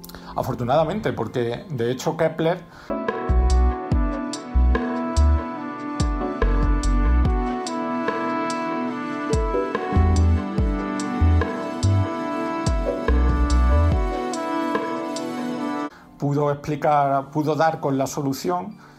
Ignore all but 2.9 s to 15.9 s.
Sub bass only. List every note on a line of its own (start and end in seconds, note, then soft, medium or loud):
3.29 3.47 B1 medium
3.50 3.68 B1 medium
4.54 4.73 B1 medium
5.17 5.35 D2 medium
6.42 6.78 F#1 loud
6.83 7.05 F#1 medium
7.04 7.22 B1 medium
9.96 10.14 E2 loud
10.17 10.35 E2 loud
11.21 11.39 E2 medium
11.83 12.02 G2 medium
13.08 13.45 B1 loud
13.50 13.73 B1 medium
13.71 13.89 E2 loud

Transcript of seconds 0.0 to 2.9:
Afortunadamente, porque de hecho Kepler